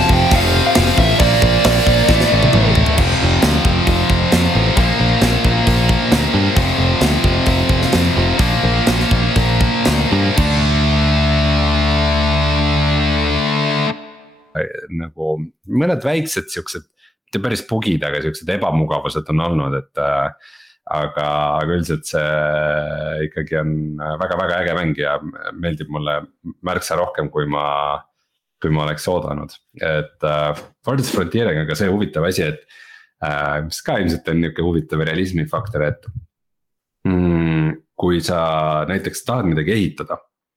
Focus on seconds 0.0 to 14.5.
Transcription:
0.00 0.29 F2 loud
0.00 0.30 C3 loud
0.00 0.31 F3 loud
0.09 0.24 F1 loud
0.09 0.34 G5 loud
0.09 kick medium
0.31 0.59 F1 loud
0.31 1.19 F2 medium
0.31 1.19 C3 loud
0.31 1.20 F3 loud
0.31 kick loud
0.31 open hi-hat medium
0.36 0.65 F5 loud
0.67 0.98 F5 medium
0.75 0.91 F1 loud
0.75 snare loud
0.75 open hi-hat medium
0.86 snare soft
0.98 1.12 A1 loud
0.98 1.19 E5 loud
0.98 kick medium
1.19 1.34 A#1 medium
1.19 2.07 A#2 loud
1.19 2.08 F3 loud
1.19 2.08 A#3 loud
1.19 2.71 D5 medium
1.19 kick loud
1.19 open hi-hat medium
1.42 1.56 A#1 medium
1.42 kick medium
1.64 1.79 A#1 loud
1.64 snare loud
1.64 open hi-hat medium
1.87 2.01 A#1 medium
1.87 kick medium
2.08 2.23 A1 loud
2.08 2.96 A2 loud
2.08 2.97 E3 loud
2.08 2.97 A3 loud
2.08 kick loud
2.08 snare medium
2.20 snare medium
2.32 2.45 A1 medium
2.43 high tom medium
2.53 2.82 A1 loud
2.53 mid tom medium
2.75 floor tom loud
2.86 floor tom loud
2.97 3.12 F1 medium
2.97 4.52 F2 medium
2.97 4.53 C3 medium
2.97 4.53 F3 loud
2.97 kick loud
2.97 crash medium
3.22 3.36 F1 medium
3.42 3.57 D2 medium
3.42 snare loud
3.42 open hi-hat soft
3.65 3.79 F1 medium
3.65 kick medium
3.87 4.01 F1 medium
3.87 kick medium
3.87 open hi-hat soft
4.10 4.24 F1 medium
4.10 kick medium
4.32 4.46 F2 medium
4.32 snare loud
4.32 open hi-hat medium
4.54 4.69 A1 loud
4.54 4.76 F2 medium
4.54 4.75 C3 medium
4.54 4.76 F3 medium
4.75 4.91 A#1 medium
4.75 6.31 A#2 medium
4.75 6.34 F3 medium
4.75 6.32 A#3 loud
4.75 kick loud
4.75 open hi-hat medium
4.99 5.13 A#1 medium
5.21 5.35 A#1 loud
5.21 snare loud
5.21 open hi-hat soft
5.45 5.59 A#1 medium
5.45 kick medium
5.67 5.95 A#1 medium
5.67 kick medium
5.67 open hi-hat medium
5.89 kick medium
6.12 6.26 D2 medium
6.12 snare loud
6.12 open hi-hat soft
6.33 6.48 G2 medium
6.33 6.55 A#2 medium
6.33 6.57 F3 medium
6.33 6.54 A#3 medium
6.55 6.70 F1 medium
6.55 8.14 F2 medium
6.55 8.15 C3 medium
6.55 8.16 F3 loud
6.55 kick loud
6.55 open hi-hat medium
6.78 6.92 F1 medium
7.01 7.15 D2 medium
7.01 snare loud
7.01 open hi-hat soft
7.24 7.38 F1 medium
7.24 kick medium
7.46 7.61 F1 medium
7.46 kick medium
7.46 open hi-hat soft
7.69 7.84 F1 medium
7.69 kick medium
7.82 snare soft
7.92 8.08 F2 medium
7.92 snare loud
7.92 open hi-hat soft
8.16 8.31 F1 loud
8.16 8.39 F2 medium
8.16 8.37 C3 medium
8.16 8.39 F3 medium
8.38 8.54 A#1 medium
8.38 10.10 A#2 medium
8.38 10.11 F3 medium
8.38 10.09 A#3 loud
8.38 kick loud
8.38 open hi-hat soft
8.63 8.78 A#1 medium
8.87 9.03 A#1 medium
8.87 snare loud
8.87 open hi-hat soft
9.00 snare soft
9.11 9.27 A#1 medium
9.11 kick medium
9.36 9.68 A#1 medium
9.36 kick medium
9.36 open hi-hat soft
9.61 kick medium
9.85 10.03 D2 medium
9.85 snare loud
9.85 open hi-hat soft
10.11 10.28 G2 medium
10.11 10.35 A#2 medium
10.11 10.37 F3 medium
10.11 10.36 A#3 medium
10.36 13.36 D2 medium
10.36 13.86 D3 medium
10.36 13.88 A3 medium
10.36 13.89 D4 medium
10.36 kick loud
10.36 crash medium

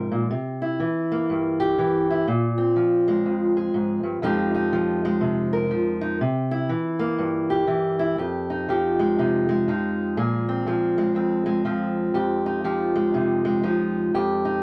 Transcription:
0.00 0.12 G#2 medium
0.00 0.11 C3 medium
0.00 0.27 F3 medium
0.00 0.30 G#3 medium
0.00 0.28 D#4 medium
0.00 0.28 A#4 medium
0.12 0.30 A#2 medium
0.31 0.79 C3 medium
0.62 2.09 E4 medium
0.80 1.77 E3 medium
1.12 2.26 A#3 medium
1.30 2.25 G2 medium
1.60 2.25 G4 medium
1.78 2.25 E3 medium
2.10 2.26 E4 medium
2.28 3.26 A#2 medium
2.58 4.24 C4 medium
2.76 4.21 F3 medium
3.08 4.23 G#3 medium
3.26 3.74 F2 medium
3.57 4.22 G#4 medium
3.74 4.03 G#2 medium
4.03 4.22 G2 medium
4.22 6.20 F2 medium
4.22 4.72 F3 medium
4.22 5.03 G#3 medium
4.22 4.53 D#4 medium
4.22 5.52 G4 medium
4.55 6.00 D#4 medium
4.73 5.70 F3 medium
5.05 6.21 G#3 medium
5.21 5.71 C3 medium
5.53 6.18 A#4 medium
5.71 6.18 F3 medium
6.01 6.18 D#4 medium
6.21 6.70 C3 medium
6.51 7.98 E4 medium
6.69 7.66 E3 medium
6.99 8.15 A#3 medium
7.18 8.15 G2 medium
7.50 8.16 G4 medium
7.67 8.15 E3 medium
7.99 8.16 E4 medium
8.18 10.16 F2 medium
8.18 8.68 G4 medium
8.50 9.18 D#4 medium
8.69 9.68 F3 medium
8.69 10.15 G4 medium
8.99 9.48 G#3 medium
9.19 9.67 C3 medium
9.19 9.68 D#4 medium
9.49 10.97 G#3 medium
9.68 10.66 F3 medium
9.68 10.15 D#4 medium
10.17 11.16 A#2 medium
10.17 10.67 G#4 medium
10.49 11.16 C4 medium
10.67 11.64 F3 medium
10.67 12.14 G#4 medium
10.98 11.45 G#3 medium
11.15 12.13 F2 medium
11.15 11.65 C4 medium
11.46 12.95 G#3 medium
11.65 12.18 F3 medium
11.65 12.46 C4 medium
12.14 14.13 F2 medium
12.14 12.64 G4 medium
12.46 13.14 D#4 medium
12.64 13.62 F3 medium
12.64 14.14 G4 medium
12.96 13.44 G#3 medium
13.14 13.64 C3 medium
13.14 13.63 D#4 medium
13.45 14.62 G#3 medium
13.63 14.11 F3 medium
13.63 14.11 D#4 medium
14.14 14.62 F2 medium
14.14 14.62 G4 medium
14.45 14.62 D#4 medium

